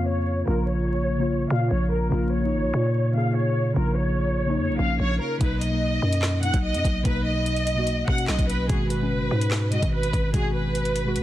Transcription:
Already playing: F2 C#3 A#3 F4
0.07 C#5
0.45 A#1 C#3 A#3 A#4
0.50 F4
0.68 C#5
1.17 C#3 A#3
1.22 F4
1.48 A#2 C#3 A#3 F5
1.53 F4
1.71 A#1 C#5
1.92 A#4
2.09 A#1 C#3 A#3 A#4
2.13 F4
2.33 C#5
2.41 C#3 A#3
2.45 D#4
2.53 G#1
2.63 A#1
2.74 A#2
3.13 C#3 A#3 F5
3.17 G#4
3.35 C#5
3.74 A#1 C#3 A#3 A#4
3.78 F4
3.97 C#5
4.45 C#3 A#3
4.50 D#4
4.58 F2
4.69 A#1
4.77 A#1 C#3 A#3 F5
4.81 C#4
5.00 A#1 C#5
5.20 A#4
5.38 B1 B2 A#3 B4, kick, closed hi-hat
5.43 D#4
5.61 D#5, closed hi-hat
5.69 B2 A#3
5.74 D#4
6.02 F#2
6.13 closed hi-hat
6.22 snare, clap
6.41 B2 A#3 F#5, closed hi-hat
6.45 D#4
6.54 B1, kick, closed hi-hat
6.64 D#5
6.74 F#2, closed hi-hat
6.85 B1, kick, closed hi-hat
7.02 B1 B2 A#3 B4, kick, closed hi-hat
7.07 D#4
7.25 D#5
7.46 closed hi-hat
7.56 closed hi-hat
7.67 closed hi-hat
7.74 B2 A#3
7.79 F#4
7.87 closed hi-hat
8.06 B2 A#3 F#5, kick
8.11 C#4
8.18 closed hi-hat
8.28 B1 D#5, snare, clap
8.39 B1, kick, closed hi-hat
8.49 B4, closed hi-hat
8.68 G#1 B2 G#3 G#4, kick, closed hi-hat
8.72 F#4
8.90 B4, closed hi-hat
8.98 B2 G#3
9.03 C#4
9.11 F#1
9.21 G#1
9.31 G#2
9.41 closed hi-hat
9.51 snare, clap
9.70 B2 G#3 D#5, closed hi-hat
9.75 F#4
9.83 G#1, kick, closed hi-hat
9.93 B4
10.03 closed hi-hat
10.13 G#1, kick, closed hi-hat
10.32 G#1 B2 G#3 G#4, kick, closed hi-hat
10.36 F#4
10.55 B4
10.75 closed hi-hat
10.85 closed hi-hat
10.96 closed hi-hat
11.03 B2 G#3
11.08 F#4
11.16 D#2, closed hi-hat

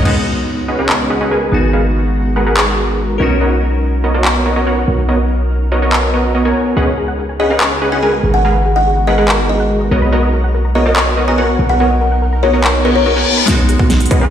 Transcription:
0.04 C#2 G#3 B3 C#4 D#4 F#4 G#4 B4 D#5 F#5, crash, impact
0.68 C#4 G#4 B4 D#5 F#5
0.79 C#4 G#4 B4 D#5 F#5
0.89 clap
1.10 C#4 G#4 B4 D#5 F#5
1.21 C#4 G#4 B4 D#5 F#5
1.31 G#3 G#4 A#4 B4 G#5
1.52 G#1 B3 D#4 F#4 A#5
1.73 G#3 G#4 A#4 B4 F5
2.36 G#3 G#4 A#4 B4 F#5
2.47 G#3 G#4 A#4 B4 F#5
2.57 clap
3.18 B1 B3 C#4 D#4 F#4 A#4 C#5 D#5
3.41 B3 F#4 A#4 C#5 D#5
4.04 B3 F#4 A#4 C#5 D#5
4.14 B3 F#4 A#4 C#5 D#5
4.25 clap
4.46 B3 F#4 A#4 C#5 D#5
4.56 B3 F#4 A#4 C#5 D#5
4.67 B3 F#4 A#4 C#5 F#5
4.88 B1 C#4
5.09 B3 F#4 A#4 C#5 D#5
5.72 B3 F#4 A#4 C#5 D#5
5.82 B3 F#4 A#4 C#5 D#5
5.93 clap
6.14 B3 F#4 A#4 C#5 D#5
6.35 B3 F#4 A#4 C#5 D#5
6.45 B3 F#4 A#4 C#5 G#5
6.77 C#2 G#3 C#4 F#4 G#4 B4 D#5 F#5
6.87 C#5
6.98 G#4
7.08 F#5
7.19 G#4
7.29 G#5
7.40 C#4 G#4 B4 D#5 F#5
7.50 C#4 G#4 B4 D#5 F#5
7.61 G#4, clap
7.71 C#5
7.82 C#4 G#4 B4 D#5 F#5
7.92 C#4 G#4 B4 D#5 F#5 G#5
8.03 G#3 G#4 A#4 B4 G#5
8.13 F#5
8.23 G#1 B3 G#4 A#5
8.34 F#5 G#5
8.45 G#3 G#4 A#4 B4 F5
8.55 B4
8.66 G#4
8.76 D#5 F#5
8.86 G#4
8.97 F#5
9.07 G#3 G#4 A#4 B4 D#5 F#5
9.18 G#3 G#4 A#4 B4 F#5
9.28 G#4, clap
9.39 B4
9.49 G#4 D#5
9.60 F#5
9.70 G#4
9.81 D#5
9.91 B1 B3 D#4 F#4 A#4 C#5 D#5
10.02 B5
10.12 B3 F#4 A#4 C#5 D#5
10.23 D#5
10.33 A#4
10.44 F#5
10.54 A#4
10.65 A#5
10.75 B3 F#4 A#4 C#5 D#5
10.86 B3 F#4 A#4 C#5 D#5
10.96 A#4, clap
11.07 D#5
11.17 B3 F#4 A#4 C#5 D#5
11.28 B3 F#4 A#4 C#5 D#5 G#5 A#5
11.38 B3 F#4 A#4 C#5 F#5 G#5
11.49 F#5
11.59 B1 A#4
11.69 F#5 B5
11.80 B3 F#4 A#4 C#5 D#5
11.91 D#5
12.01 A#4
12.12 F#5
12.22 A#4
12.33 A#5
12.43 B3 F#4 A#4 C#5 D#5
12.53 B3 F#4 A#4 C#5 D#5
12.64 A#4, clap, reverse cymbal
12.75 D#5
12.85 B3 F#4 A#4 B4 C#5 D#5
12.96 C#5 A#5
13.06 B3 F#4 A#4 C#5 D#5
13.16 B3 F#4 A#4 C#5 F#5 G#5
13.27 A#4
13.38 B5
13.46 G#3 B3 C#4 D#4 F#4 G#4 B4 D#5 F#5, kick, snare, closed hi-hat
13.59 C#5
13.69 G#4, closed hi-hat
13.79 F#5, kick
13.90 G#4, snare, closed hi-hat
14.00 G#5, closed hi-hat
14.06 closed hi-hat
14.11 C#4 G#4 B4 D#5 F#5, kick, closed hi-hat
14.21 C#4 G#4 B4 D#5 F#5

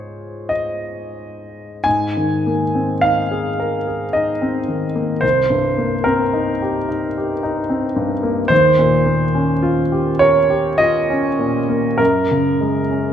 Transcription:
Already playing: G#2 G#3 D#4 F4 G#4 C5 C#5
0.49 D#5
1.84 G#2 G#5
2.17 D#3
2.46 A#3
2.75 C4
3.01 D#4 F5
3.31 G#4
3.60 A#4
3.87 G#4
4.13 D#4 D#5
4.42 C4
4.68 D#3
4.96 A#3
5.21 C2 C5
5.50 G2
5.78 A#3
6.04 C4 A#4
6.33 D#4
6.62 G4
6.89 D#4
7.18 G4
7.43 D#4
7.69 C4
7.96 G2
8.23 A#3
8.48 D#2 C5
8.78 A#2
9.06 A#3
9.35 C#4
9.63 F4
9.92 G4
10.19 A#4 C#5
10.50 G4
10.78 F4 D#5
11.10 C#4
11.39 A#2
11.69 A#3
11.98 F#2 A#4
12.31 C#3
12.61 G#3
12.90 C#4

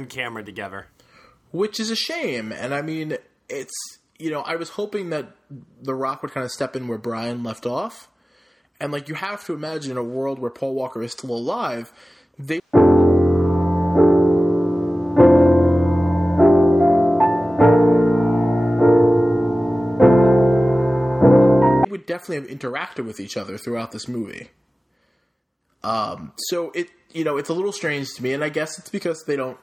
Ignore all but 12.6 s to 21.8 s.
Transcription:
12.74 F1 F2 D4 F4 G4 A4
13.95 D4 F4 G4 A4
15.16 F1 F2 D4 E4 F4 C5
16.38 D4 F4 G4 E5
16.80 F5
17.20 A5
17.58 A#1 A#2 D4 F4 A4 A#4
18.79 D4 F4 A4 A#4
20.00 C2 C3 C4 F4 A4 C5
21.21 C2 C3 D4 F4 A#4 B4
21.30 C5
21.62 A#5

